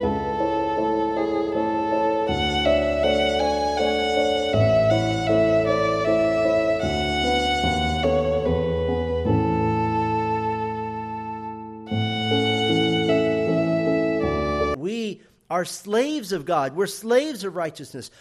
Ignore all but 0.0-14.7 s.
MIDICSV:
0, 0, Header, 1, 3, 480
1, 0, Start_track
1, 0, Key_signature, 3, "major"
1, 0, Tempo, 749064
1, 24, Time_signature, 3, 2, 24, 8
1, 2904, Tempo, 764331
1, 4344, Tempo, 824176
1, 5784, Tempo, 870827
1, 7224, Tempo, 768246
1, 8995, End_track
2, 0, Start_track
2, 0, Title_t, "Violin"
2, 0, Program_c, 0, 40
2, 22, Note_on_c, 0, 69, 58
2, 744, Note_on_c, 0, 68, 52
2, 754, Note_off_c, 0, 69, 0
2, 990, Note_off_c, 0, 68, 0
2, 994, Note_on_c, 0, 69, 52
2, 1458, Note_off_c, 0, 69, 0
2, 1468, Note_on_c, 0, 78, 65
2, 1701, Note_on_c, 0, 76, 55
2, 1711, Note_off_c, 0, 78, 0
2, 1941, Note_on_c, 0, 78, 62
2, 1950, Note_off_c, 0, 76, 0
2, 2177, Note_on_c, 0, 80, 62
2, 2187, Note_off_c, 0, 78, 0
2, 2417, Note_on_c, 0, 78, 65
2, 2427, Note_off_c, 0, 80, 0
2, 2905, Note_on_c, 0, 76, 66
2, 2914, Note_off_c, 0, 78, 0
2, 3135, Note_on_c, 0, 78, 61
2, 3145, Note_off_c, 0, 76, 0
2, 3369, Note_on_c, 0, 76, 66
2, 3378, Note_off_c, 0, 78, 0
2, 3616, Note_off_c, 0, 76, 0
2, 3619, Note_on_c, 0, 74, 62
2, 3856, Note_on_c, 0, 76, 60
2, 3866, Note_off_c, 0, 74, 0
2, 4339, Note_off_c, 0, 76, 0
2, 4343, Note_on_c, 0, 78, 72
2, 5046, Note_on_c, 0, 73, 55
2, 5055, Note_off_c, 0, 78, 0
2, 5290, Note_on_c, 0, 71, 45
2, 5298, Note_off_c, 0, 73, 0
2, 5781, Note_off_c, 0, 71, 0
2, 5784, Note_on_c, 0, 69, 55
2, 6972, Note_off_c, 0, 69, 0
2, 7222, Note_on_c, 0, 78, 70
2, 7959, Note_on_c, 0, 76, 48
2, 7969, Note_off_c, 0, 78, 0
2, 8671, Note_off_c, 0, 76, 0
2, 8675, Note_on_c, 0, 74, 61
2, 8995, Note_off_c, 0, 74, 0
2, 8995, End_track
3, 0, Start_track
3, 0, Title_t, "Grand piano"
3, 0, Program_c, 1, 0
3, 0, Control_c, 1, 64, 127
3, 18, Note_on_c, 1, 37, 36
3, 35, Control_c, 1, 64, 0
3, 135, Control_c, 1, 64, 127
3, 247, Note_off_c, 1, 37, 0
3, 256, Note_on_c, 1, 64, 27
3, 258, Note_on_c, 1, 73, 33
3, 474, Note_off_c, 1, 64, 0
3, 475, Note_off_c, 1, 73, 0
3, 494, Note_on_c, 1, 57, 30
3, 497, Note_on_c, 1, 64, 27
3, 498, Note_on_c, 1, 73, 28
3, 719, Note_off_c, 1, 57, 0
3, 720, Note_off_c, 1, 64, 0
3, 721, Note_off_c, 1, 73, 0
3, 744, Note_on_c, 1, 64, 29
3, 745, Note_on_c, 1, 73, 30
3, 967, Note_off_c, 1, 64, 0
3, 967, Note_off_c, 1, 73, 0
3, 992, Note_on_c, 1, 57, 29
3, 992, Note_on_c, 1, 64, 28
3, 997, Note_on_c, 1, 73, 31
3, 1208, Note_off_c, 1, 57, 0
3, 1208, Note_off_c, 1, 64, 0
3, 1211, Note_off_c, 1, 73, 0
3, 1230, Note_on_c, 1, 64, 29
3, 1232, Note_on_c, 1, 73, 33
3, 1442, Note_off_c, 1, 64, 0
3, 1443, Note_off_c, 1, 73, 0
3, 1465, Note_on_c, 1, 38, 37
3, 1476, Control_c, 1, 64, 0
3, 1574, Control_c, 1, 64, 127
3, 1692, Note_off_c, 1, 38, 0
3, 1702, Note_on_c, 1, 62, 33
3, 1704, Note_on_c, 1, 73, 37
3, 1917, Note_off_c, 1, 62, 0
3, 1918, Note_off_c, 1, 73, 0
3, 1946, Note_on_c, 1, 57, 29
3, 1947, Note_on_c, 1, 62, 33
3, 1951, Note_on_c, 1, 73, 34
3, 2163, Note_off_c, 1, 57, 0
3, 2163, Note_off_c, 1, 62, 0
3, 2165, Note_off_c, 1, 73, 0
3, 2183, Note_on_c, 1, 62, 28
3, 2185, Note_on_c, 1, 73, 33
3, 2401, Note_off_c, 1, 62, 0
3, 2402, Note_off_c, 1, 73, 0
3, 2429, Note_on_c, 1, 57, 32
3, 2432, Note_on_c, 1, 62, 33
3, 2435, Note_on_c, 1, 73, 35
3, 2643, Note_off_c, 1, 57, 0
3, 2644, Note_off_c, 1, 62, 0
3, 2646, Note_off_c, 1, 73, 0
3, 2670, Note_on_c, 1, 62, 31
3, 2671, Note_on_c, 1, 73, 34
3, 2883, Note_off_c, 1, 62, 0
3, 2883, Note_off_c, 1, 73, 0
3, 2904, Note_on_c, 1, 33, 41
3, 2913, Control_c, 1, 64, 0
3, 3001, Control_c, 1, 64, 127
3, 3132, Note_off_c, 1, 33, 0
3, 3142, Note_on_c, 1, 64, 33
3, 3144, Note_on_c, 1, 73, 33
3, 3356, Note_off_c, 1, 64, 0
3, 3358, Note_off_c, 1, 73, 0
3, 3381, Note_on_c, 1, 57, 33
3, 3382, Note_on_c, 1, 64, 33
3, 3384, Note_on_c, 1, 73, 36
3, 3601, Note_off_c, 1, 57, 0
3, 3601, Note_off_c, 1, 64, 0
3, 3603, Note_off_c, 1, 73, 0
3, 3631, Note_on_c, 1, 64, 30
3, 3632, Note_on_c, 1, 73, 35
3, 3846, Note_off_c, 1, 64, 0
3, 3847, Note_off_c, 1, 73, 0
3, 3869, Note_on_c, 1, 57, 33
3, 3871, Note_on_c, 1, 64, 30
3, 3876, Note_on_c, 1, 73, 35
3, 4081, Note_off_c, 1, 57, 0
3, 4082, Note_off_c, 1, 64, 0
3, 4085, Note_off_c, 1, 73, 0
3, 4106, Note_on_c, 1, 64, 33
3, 4108, Note_on_c, 1, 73, 36
3, 4321, Note_off_c, 1, 64, 0
3, 4322, Note_off_c, 1, 73, 0
3, 4346, Note_on_c, 1, 38, 39
3, 4354, Control_c, 1, 64, 0
3, 4471, Control_c, 1, 64, 127
3, 4569, Note_off_c, 1, 38, 0
3, 4582, Note_on_c, 1, 59, 30
3, 4585, Note_on_c, 1, 71, 35
3, 4791, Note_off_c, 1, 59, 0
3, 4792, Note_off_c, 1, 71, 0
3, 4814, Note_on_c, 1, 39, 41
3, 4819, Control_c, 1, 64, 0
3, 4934, Control_c, 1, 64, 127
3, 5043, Note_off_c, 1, 39, 0
3, 5051, Note_on_c, 1, 59, 29
3, 5052, Note_on_c, 1, 69, 29
3, 5269, Note_off_c, 1, 59, 0
3, 5270, Note_off_c, 1, 69, 0
3, 5296, Note_on_c, 1, 40, 36
3, 5304, Control_c, 1, 64, 0
3, 5391, Control_c, 1, 64, 127
3, 5531, Note_off_c, 1, 40, 0
3, 5540, Note_on_c, 1, 59, 29
3, 5543, Note_on_c, 1, 68, 30
3, 5757, Note_on_c, 1, 45, 32
3, 5763, Note_off_c, 1, 59, 0
3, 5764, Note_off_c, 1, 68, 0
3, 5764, Note_on_c, 1, 52, 23
3, 5772, Note_on_c, 1, 61, 25
3, 5779, Note_on_c, 1, 69, 22
3, 5796, Control_c, 1, 64, 0
3, 5887, Control_c, 1, 64, 127
3, 7189, Note_off_c, 1, 45, 0
3, 7192, Note_off_c, 1, 52, 0
3, 7196, Note_off_c, 1, 61, 0
3, 7199, Note_off_c, 1, 69, 0
3, 7225, Note_on_c, 1, 45, 34
3, 7236, Control_c, 1, 64, 0
3, 7320, Control_c, 1, 64, 127
3, 7461, Note_off_c, 1, 45, 0
3, 7473, Note_on_c, 1, 61, 28
3, 7474, Note_on_c, 1, 69, 33
3, 7689, Note_off_c, 1, 61, 0
3, 7690, Note_off_c, 1, 69, 0
3, 7711, Note_on_c, 1, 52, 27
3, 7713, Note_on_c, 1, 61, 27
3, 7719, Note_on_c, 1, 69, 28
3, 7929, Note_off_c, 1, 52, 0
3, 7930, Note_off_c, 1, 61, 0
3, 7933, Note_off_c, 1, 69, 0
3, 7956, Note_on_c, 1, 61, 29
3, 7959, Note_on_c, 1, 69, 30
3, 8175, Note_off_c, 1, 61, 0
3, 8177, Note_off_c, 1, 69, 0
3, 8197, Note_on_c, 1, 52, 29
3, 8203, Note_on_c, 1, 61, 30
3, 8204, Note_on_c, 1, 69, 32
3, 8415, Note_off_c, 1, 52, 0
3, 8418, Note_off_c, 1, 61, 0
3, 8419, Note_off_c, 1, 69, 0
3, 8441, Note_on_c, 1, 61, 29
3, 8444, Note_on_c, 1, 69, 28
3, 8651, Note_off_c, 1, 61, 0
3, 8653, Note_off_c, 1, 69, 0
3, 8673, Note_on_c, 1, 38, 35
3, 8684, Control_c, 1, 64, 0
3, 8777, Control_c, 1, 64, 127
3, 8898, Note_off_c, 1, 38, 0
3, 8902, Note_on_c, 1, 62, 29
3, 8907, Note_on_c, 1, 69, 31
3, 8995, Note_off_c, 1, 62, 0
3, 8995, Note_off_c, 1, 69, 0
3, 8995, End_track
0, 0, End_of_file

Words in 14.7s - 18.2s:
we are slaves of God. We're slaves of righteousness.